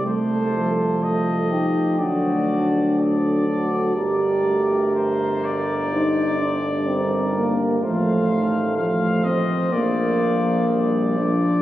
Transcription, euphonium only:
\new Staff \with { instrumentName = "Euphonium" } { \time 4/4 \key g \minor \tempo 4 = 62 a4. ees'8 d'4. fis'8 | g'4. r8 ees'8 d'8 c'8 bes8 | a4. c'8 bes4. d'8 | }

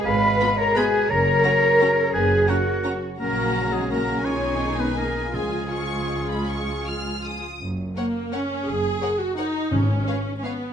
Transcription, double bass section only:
\new Staff \with { instrumentName = "Double bass section" } { \clef bass \time 3/4 \key fis \major \tempo 4 = 168 aes,,4 r2 | fis,,4 r2 | fis,,4 r2 | ais,,2. |
b,,2. | cis,2.~ | cis,2~ cis,8 r8 | fis,,4 r2 |
fis,,4 r2 | gis,,4 r2 | }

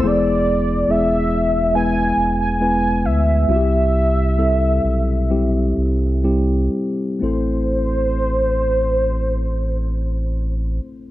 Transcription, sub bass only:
\new Staff \with { instrumentName = "Sub bass" } { \clef bass \time 4/4 \key a \minor \tempo 4 = 65 e,,4 e,,4. e,,4 d,8 | c,4. b,,4 c,4 r8 | a,,1 | }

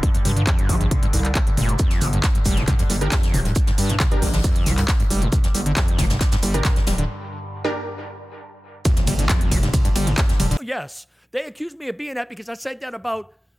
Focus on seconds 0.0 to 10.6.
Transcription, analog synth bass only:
\new Staff \with { instrumentName = "Analog synth bass" } { \clef bass \time 4/4 \key g \minor \tempo 4 = 136 r8 g,8 r8 bes,,8 r8 c,8 r8 f,,8 | r8 g,,8 r8 f,,8 r8 g,,8 r8 d,,8 | r8 g,8 r8 bes,,8 r8 c,8 r8 f,,8 | r8 g,,8 r8 f,,8 r8 g,,8 r8 d,,8 |
r1 | r8 g,,8 r8 f,,8 r8 g,,8 r8 d,,8 | }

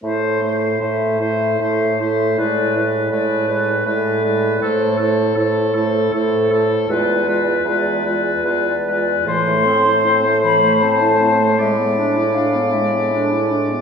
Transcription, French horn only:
\new Staff \with { instrumentName = "French horn" } { \clef bass \time 3/4 \key a \minor \tempo 4 = 78 a8 a8 a8 a8 a8 a8 | gis8 gis8 gis8 gis8 gis8 gis8 | a8 a8 a8 a8 a8 a8 | gis8 gis8 gis8 gis8 gis8 gis8 |
a2. | gis2. | }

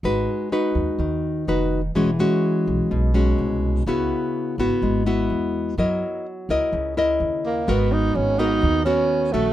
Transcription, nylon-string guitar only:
\new Staff \with { instrumentName = "Nylon-string guitar" } { \time 4/4 \key gis \minor \tempo 4 = 126 << { <dis' fis' b'>4 <dis' fis' b'>2 <dis' fis' b'>8 r8 | <gis cis' fis'>8 <gis cis' fis'>2 <gis cis' fis'>4. | <b e' fis'>4. <b e' fis'>4 <b e' fis'>4. | <e' ais' dis''>4 r8 <e' ais' dis''>4 <e' ais' dis''>4. |
<b fis' ais'>4. <b fis' ais'>4 <b fis' ais'>4 <a cis' fis'>8 | } \\ { gis2 dis2 | e2 b,2 | cis2 gis2 | fis2 cis2 |
gis2 dis2 | } >> }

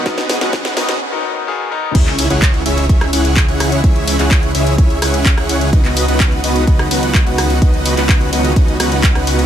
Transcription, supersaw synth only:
\new Staff \with { instrumentName = "Supersaw synth" } { \time 4/4 \key cis \minor \tempo 4 = 127 <b dis' fis' dis''>8. <b dis' fis' b' fis''>8. <b dis' fis' b' dis''>8 r2 | <cis' e' gis' cis'' e''>8. <cis' e' gis' cis'' fis''>8. <cis' e' gis' cis'' e''>8 <cis' gis' cis''>8 <cis' e' gis' cis'' fis''>8. <cis' e' gis' cis'' fis''>8. | <e' gis' cis'' e''>8. <cis' e' gis' cis'' fis''>8. <cis' e' gis' cis'' e''>8 <cis' e' gis' cis'' e''>8 <cis' e' gis' cis'' fis''>8. <cis' e' gis' cis'' fis''>8. | <b dis' fis' b' dis''>8. <b dis' fis' b' fis''>8. <b dis' fis' b' dis''>8 <b b'>8 <b dis' fis' b' fis''>8. <b dis' fis' b' fis''>8. |
<b dis' fis' b' dis''>8. <b dis' fis' b' fis''>8. <b dis' fis' b' dis''>8 <b dis' b' dis''>8 <b dis' fis' b' fis''>8. <b dis' fis' b' fis''>8. | }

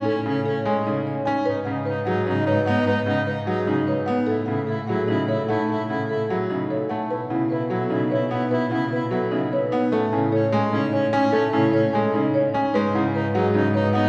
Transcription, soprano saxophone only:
\new Staff \with { instrumentName = "Soprano saxophone" } { \time 7/8 \key b \mixolydian \tempo 4 = 149 cis'8 cis'8 cis'8 cis'8 cis'8 cis'8 r8 | dis'8 dis'8 dis'8 dis'8 dis'8 dis'8 dis'8 | dis'8 dis'8 dis'8 dis'8 dis'8 dis'8 r8 | e'8 e'8 e'8 e'8 e'8 e'8 e'8 |
e'8 e'8 e'8 e'8 e'8 e'8 r8 | e'8 e'8 e'8 e'8 e'8 e'8 e'8 | e'8 e'8 e'8 e'8 e'8 e'8 r8 | cis'8 cis'8 cis'8 cis'8 cis'8 cis'8 cis'8 |
cis'8 cis'8 cis'8 cis'8 cis'8 cis'8 r8 | dis'8 dis'8 dis'8 dis'8 dis'8 dis'8 dis'8 | }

